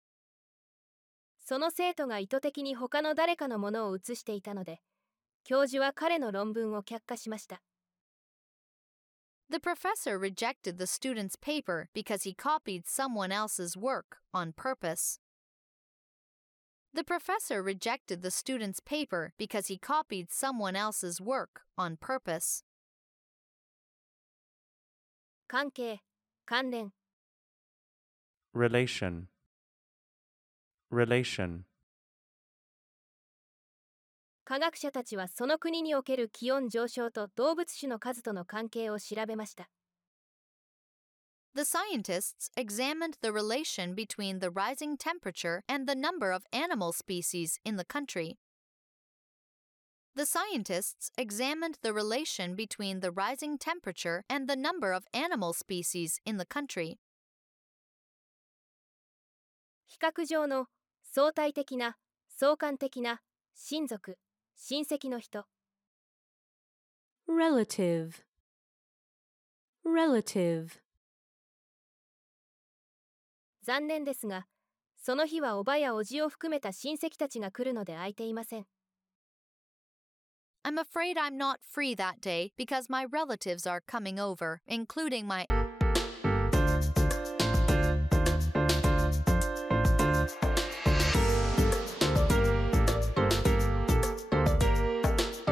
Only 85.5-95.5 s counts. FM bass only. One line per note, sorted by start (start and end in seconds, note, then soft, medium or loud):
85.50 85.63 G1 loud
86.24 86.49 G1 medium
86.53 86.91 D2 loud
86.96 87.09 D2 loud
87.40 87.65 A1 medium
87.68 88.06 D2 loud
88.12 88.49 D#2 medium
88.55 88.80 D2 loud
88.84 89.21 D2 loud
89.27 89.40 F2 medium
89.70 89.95 A1 medium
89.99 90.24 D2 loud
90.86 91.11 D2 loud
91.15 91.52 G1 loud
91.58 91.70 G1 loud
92.01 92.26 D2 loud
92.30 92.68 G1 loud
92.73 93.11 A1 medium
93.17 93.42 G1 medium
93.45 93.83 G1 loud
93.89 94.01 A#1 medium
94.32 94.62 D2 medium
94.61 94.86 G1 loud
95.47 95.52 G1 medium